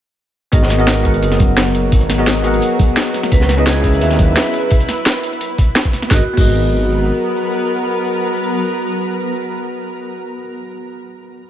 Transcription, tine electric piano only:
0.52 0.75 B3 loud
0.52 0.75 F#4 medium
0.52 0.76 G#4 medium
0.52 0.76 A#4 loud
0.52 0.76 D#5 loud
0.79 1.02 B3 medium
0.79 1.03 F#4 medium
0.79 1.03 G#4 medium
0.79 1.04 A#4 medium
0.79 1.04 D#5 loud
1.03 2.16 B3 medium
1.03 2.16 F#4 medium
1.03 2.17 G#4 medium
1.03 2.17 A#4 medium
1.08 2.18 F#5 loud
2.18 2.41 B3 medium
2.18 2.42 F#4 medium
2.18 2.43 G#4 medium
2.18 2.43 A#4 medium
2.18 2.43 D#5 medium
2.42 3.30 B3 medium
2.42 3.30 F#4 medium
2.42 3.31 G#4 medium
2.42 3.31 A#4 medium
2.47 3.32 F#5 loud
3.57 3.81 C#4 medium
3.57 3.82 E4 medium
3.57 3.82 G#4 medium
3.57 3.83 B4 medium
3.57 3.83 D#5 loud
3.82 4.88 C#4 medium
3.82 4.88 E4 medium
3.82 4.89 G#4 medium
3.82 4.89 B4 medium
3.87 4.90 E5 loud
6.07 6.19 B3 medium
6.07 6.20 F#4 medium
6.07 6.21 G#4 medium
6.13 6.22 A#4 medium
6.13 6.23 D#5 loud
6.34 10.34 B3 medium
6.34 10.35 F#4 medium
6.34 10.36 G#4 medium
6.39 10.37 A#4 medium
6.39 10.38 D#5 medium

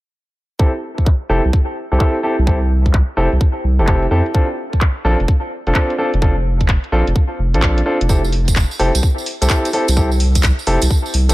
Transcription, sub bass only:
1.30 1.41 F1 loud
1.45 1.51 C2 medium
1.92 1.98 C2 medium
2.39 3.02 C2 medium
3.17 3.28 F1 loud
3.33 3.38 C2 medium
3.64 3.81 C2 medium
3.79 4.07 F1 medium
4.11 4.22 F2 medium
5.05 5.16 A#1 loud
5.20 5.26 F1 medium
5.67 5.73 F1 medium
6.14 6.77 F1 medium
6.92 7.03 A#1 medium
7.07 7.13 F1 medium
7.39 7.56 F1 medium
7.54 7.82 A#1 medium
8.01 8.64 F1 medium
8.80 8.91 F1 medium
8.95 9.01 C2 medium
9.42 9.48 C2 medium
9.88 10.52 C2 medium
10.67 10.78 F1 loud
10.82 10.88 C2 medium
11.14 11.31 C2 medium
11.29 11.33 F1 medium

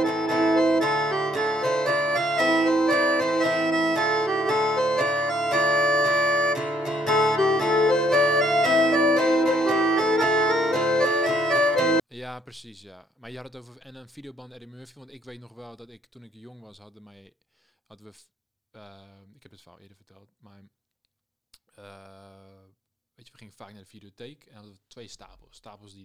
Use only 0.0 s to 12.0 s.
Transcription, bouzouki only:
0.06 0.28 A2 soft
0.06 0.29 E3 soft
0.06 0.30 C4 soft
0.06 0.30 E4 medium
0.29 0.80 A2 soft
0.29 0.82 E3 medium
0.29 0.82 C4 medium
0.29 0.82 E4 medium
0.81 1.32 A2 medium
0.81 1.33 D3 medium
0.81 1.35 A3 medium
0.81 1.35 F4 medium
1.34 1.62 A2 medium
1.34 1.63 D3 medium
1.34 1.64 A3 medium
1.34 1.65 F4 medium
1.63 1.85 A2 soft
1.63 1.86 D3 soft
1.63 1.87 A3 medium
1.63 1.88 F4 soft
1.86 2.14 A2 medium
1.86 2.15 D3 soft
1.86 2.16 A3 medium
1.86 2.16 F4 medium
2.16 2.38 A2 soft
2.16 2.39 D3 soft
2.16 2.39 A3 soft
2.16 2.39 F4 medium
2.39 2.89 A2 medium
2.39 2.90 E3 medium
2.39 2.91 C4 medium
2.39 2.91 E4 medium
2.90 3.19 A2 medium
2.90 3.20 E3 medium
2.90 3.20 C4 medium
2.90 3.21 E4 medium
3.20 3.42 A2 soft
3.20 3.43 E3 soft
3.20 3.43 C4 soft
3.20 3.44 E4 medium
3.43 3.94 A2 medium
3.43 3.95 E3 medium
3.43 3.96 C4 medium
3.43 3.96 E4 medium
3.96 4.48 A2 medium
3.96 4.49 D3 medium
3.96 4.50 A3 medium
3.96 4.50 F4 medium
4.49 4.97 A2 medium
4.49 4.99 D3 medium
4.49 5.00 A3 medium
4.49 5.00 F4 medium
4.98 5.50 A2 medium
4.98 5.52 D3 medium
4.98 5.53 A3 medium
4.98 5.53 F4 medium
5.51 6.03 A2 medium
5.51 6.05 D3 medium
5.51 6.06 A3 medium
5.51 6.07 F4 medium
6.04 6.54 A2 soft
6.04 6.55 D3 medium
6.04 6.57 A3 medium
6.04 6.57 F4 medium
6.55 6.84 A2 medium
6.55 6.85 D3 medium
6.55 6.85 A3 medium
6.55 6.86 F4 medium
6.85 7.05 A2 medium
6.85 7.06 D3 medium
6.85 7.07 A3 soft
6.85 7.07 F4 medium
7.07 7.58 A2 medium
7.07 7.59 D3 medium
7.07 7.61 A3 medium
7.07 7.61 F4 medium
7.59 8.11 A2 soft
7.59 8.11 D3 soft
7.59 8.13 A3 medium
7.59 8.13 F4 medium
8.12 8.63 A2 medium
8.12 8.64 D3 medium
8.12 8.65 A3 medium
8.12 8.65 F4 medium
8.64 9.15 A2 medium
8.64 9.17 E3 medium
8.64 9.18 C4 medium
8.64 9.18 E4 medium
9.16 9.45 A2 medium
9.16 9.46 E3 soft
9.16 9.46 C4 medium
9.16 9.47 E4 medium
9.46 9.67 A2 soft
9.46 9.68 E3 medium
9.46 9.69 C4 soft
9.46 9.70 E4 medium
9.69 9.97 A2 medium
9.69 9.98 E3 medium
9.69 9.98 C4 medium
9.69 10.00 E4 medium
9.98 10.19 A2 soft
9.98 10.21 E3 soft
9.98 10.21 C4 soft
9.98 10.22 E4 medium
10.21 10.72 A2 medium
10.21 10.73 D3 medium
10.21 10.75 A3 medium
10.21 10.75 F4 medium
10.73 11.03 A2 medium
10.73 11.03 D3 medium
10.73 11.04 A3 medium
10.73 11.05 F4 medium
11.04 11.25 A2 soft
11.04 11.26 D3 medium
11.04 11.27 A3 medium
11.04 11.28 F4 medium
11.26 11.54 A2 medium
11.26 11.54 D3 medium
11.26 11.55 A3 medium
11.26 11.56 F4 medium
11.55 11.77 A2 soft
11.55 11.78 D3 soft
11.55 11.79 A3 medium
11.55 11.79 F4 soft
11.78 12.00 A2 medium
11.78 12.00 E3 medium
11.78 12.00 C4 medium
11.78 12.00 E4 medium

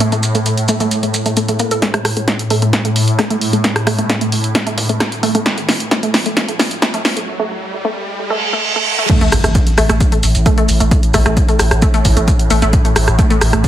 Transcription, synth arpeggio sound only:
0.00 0.07 A3 loud
0.12 0.15 A3 loud
0.35 0.39 A3 medium
0.69 0.75 A3 loud
0.80 0.83 A3 loud
1.03 1.07 A3 medium
1.26 1.32 A3 medium
1.37 1.43 A3 medium
1.49 1.53 A3 medium
1.60 1.64 A#3 medium
1.71 1.75 A4 medium
1.82 1.89 A3 loud
1.94 1.96 A3 loud
2.17 2.21 A3 medium
2.50 2.57 A3 loud
2.62 2.65 A3 loud
2.85 2.89 A3 medium
3.19 3.25 A3 loud
3.30 3.33 A3 loud
3.53 3.57 A3 medium
3.87 3.93 A3 loud
3.98 4.01 A3 loud
4.21 4.25 A3 medium
4.55 4.61 A3 loud
4.67 4.69 A3 loud
4.89 4.93 A3 medium
5.23 5.29 A3 loud
5.35 5.37 A3 loud
5.57 5.62 A3 medium
5.91 5.98 A3 medium
6.03 6.05 A3 medium
6.26 6.30 A3 medium
6.48 6.52 A3 medium
6.82 6.89 A3 medium
6.94 6.96 A3 medium
7.17 7.21 A3 medium
7.39 7.43 A3 medium
7.85 7.89 A3 medium
8.30 8.34 A3 medium
8.53 8.57 A3 medium
8.76 8.80 A3 medium
8.99 9.03 A3 medium
9.10 9.16 A3 loud
9.21 9.24 A3 loud
9.44 9.48 A3 medium
9.78 9.84 A3 loud
9.89 9.92 A3 loud
10.12 10.16 A3 medium
10.46 10.52 A3 loud
10.58 10.60 A3 loud
10.80 10.84 A3 medium
11.14 11.20 A3 loud
11.26 11.28 A3 loud
11.49 11.53 A3 medium
11.82 11.89 A3 loud
11.94 11.96 A3 loud
12.17 12.21 A3 medium
12.51 12.57 A3 loud
12.62 12.65 A3 loud
12.85 12.89 A3 medium
13.19 13.25 A3 loud
13.30 13.33 A3 loud
13.53 13.57 A3 medium

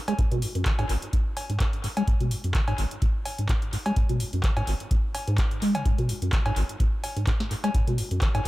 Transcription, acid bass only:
0.08 0.14 G#3 loud
0.18 0.26 G#2 medium
0.31 0.44 B2 loud
0.42 0.46 G#2 medium
0.55 0.64 F#2 medium
0.66 0.73 D#3 medium
0.79 0.85 G#2 loud
0.89 0.96 G#1 loud
1.13 1.17 G#2 medium
1.49 1.58 G#2 medium
1.60 1.64 G#2 loud
1.84 1.88 G#2 medium
1.97 2.03 G#3 loud
2.07 2.15 G#2 medium
2.20 2.33 B2 loud
2.31 2.35 G#2 medium
2.44 2.53 F#2 medium
2.55 2.62 D#3 medium
2.68 2.74 G#2 loud
2.78 2.85 G#1 loud
3.02 3.06 G#2 medium
3.39 3.47 G#2 medium
3.49 3.54 G#2 loud
3.73 3.77 G#2 medium
3.86 3.92 G#3 loud
3.96 4.04 G#2 medium
4.09 4.22 B2 loud
4.20 4.24 G#2 medium
4.33 4.42 F#2 medium
4.44 4.51 D#3 medium
4.57 4.63 G#2 loud
4.67 4.74 G#1 loud
4.91 4.95 G#2 medium
5.28 5.40 G#2 loud
5.38 5.42 G#3 loud
5.62 5.76 G#3 loud
5.75 5.84 C#3 medium
5.85 5.93 G#2 medium
5.98 6.11 B2 loud
6.09 6.13 G#2 medium
6.22 6.31 F#2 medium
6.33 6.40 D#3 medium
6.46 6.51 G#2 loud
6.56 6.63 G#1 loud
6.80 6.84 G#2 medium
7.16 7.25 G#2 medium
7.27 7.31 G#2 loud
7.51 7.55 G#2 medium
7.64 7.70 G#3 loud
7.74 7.82 G#2 medium
7.87 8.00 B2 loud
7.98 8.02 G#2 medium
8.11 8.20 F#2 medium
8.22 8.29 D#3 medium
8.34 8.40 G#2 loud

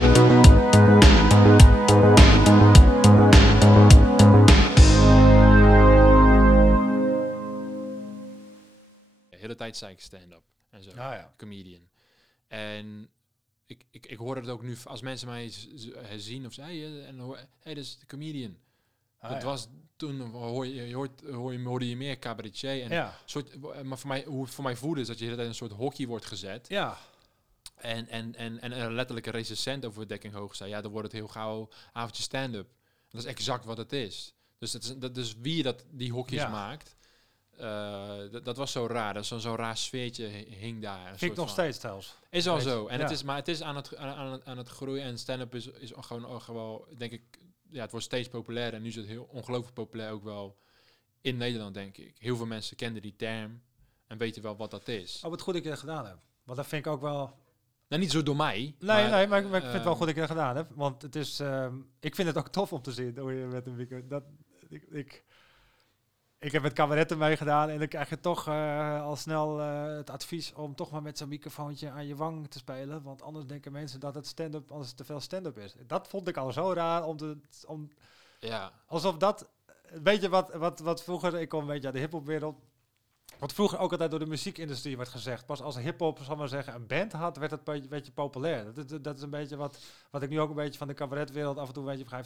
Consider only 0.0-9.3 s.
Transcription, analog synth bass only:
0.00 0.12 B1 medium
0.15 0.28 B2 medium
0.30 0.43 B2 medium
0.44 0.57 G#1 loud
0.73 0.86 G#2 medium
0.88 1.00 G#2 medium
1.02 1.27 G#1 medium
1.31 1.44 G#2 medium
1.45 1.58 G#2 medium
1.60 1.72 G#1 loud
1.88 2.01 G#2 medium
2.03 2.16 G#2 medium
2.17 2.43 G#1 medium
2.46 2.59 G#2 medium
2.61 2.73 G#2 medium
2.75 2.88 G#1 loud
3.04 3.17 G#2 medium
3.18 3.31 G#2 medium
3.33 3.58 G#1 medium
3.61 3.74 G#2 medium
3.76 3.89 G#2 medium
3.90 4.03 G#1 medium
4.19 4.32 G#2 medium
4.34 4.46 G#2 medium
4.48 4.61 G#1 medium
4.77 6.75 G#1 medium

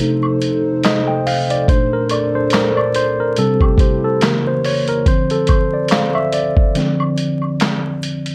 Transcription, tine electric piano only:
0.00 1.65 C3 medium
0.00 1.65 A3 medium
0.00 1.65 D#4 medium
0.85 1.08 D#5 medium
1.08 1.16 G5 medium
1.27 1.51 F5 loud
1.51 1.69 D5 medium
1.69 3.34 A#2 medium
1.69 3.34 A3 medium
1.69 3.34 D4 medium
1.69 1.93 C5 loud
1.93 2.12 A#4 loud
2.12 2.35 D5 medium
2.35 2.54 C5 medium
2.54 2.78 A#4 medium
2.77 2.85 D5 medium
2.96 3.20 C5 loud
3.20 3.38 A#4 medium
3.38 3.96 C3 medium
3.38 3.96 G3 medium
3.38 3.96 C4 medium
3.38 3.62 A4 medium
3.62 3.81 G4 medium
3.80 4.04 C5 medium
4.04 4.23 A4 medium
4.21 4.80 C#3 medium
4.21 4.80 E3 medium
4.21 4.80 A#3 medium
4.21 4.46 A#4 medium
4.47 4.63 C5 medium
4.65 4.87 C#5 medium
4.89 5.07 A#4 medium
5.07 5.65 D3 medium
5.07 5.65 F3 medium
5.07 5.65 C4 medium
5.07 5.31 C5 loud
5.31 5.50 A4 medium
5.50 5.74 C5 medium
5.74 5.92 D5 medium
5.92 6.16 F5 medium
6.15 6.32 E5 medium
6.34 7.56 D5 medium
6.75 7.98 D3 medium
6.75 7.98 F3 medium
6.75 7.99 C4 medium

